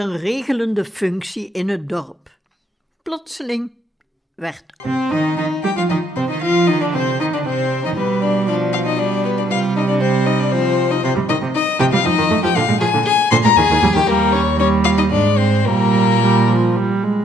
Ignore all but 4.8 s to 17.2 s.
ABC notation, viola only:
X:1
M:3/4
L:1/16
Q:1/4=117
K:Cm
V:1 name="Viola" clef=bass
C2 E2 E2 G F E2 C E | F2 E D C2 E D C3 E | G,4 F,4 G,4 | G,4 G,4 F,4 |
[K:Eb] C, G, E, C, z2 C, G, F, E, =A, F, | D, A, F, D, z2 D, A, E, E, G, E, | G,4 G,4 A,4 | G,4 G,2 F,2 G,2 A,2 |]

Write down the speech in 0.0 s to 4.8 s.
een regelende functie in het dorp. Plotseling werd